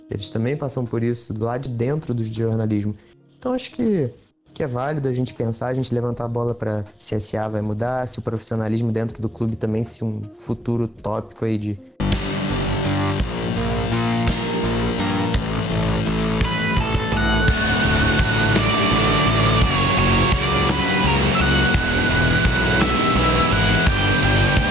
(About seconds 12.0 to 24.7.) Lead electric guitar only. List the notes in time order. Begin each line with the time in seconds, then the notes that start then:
16.45 B4
16.80 A4
17.17 F#5
18.59 D5
19.64 C#5
19.99 C#5
20.34 D5
20.72 B4
21.07 A#4
21.35 E5
21.41 F#5
22.81 E5
23.53 F#5
23.89 G5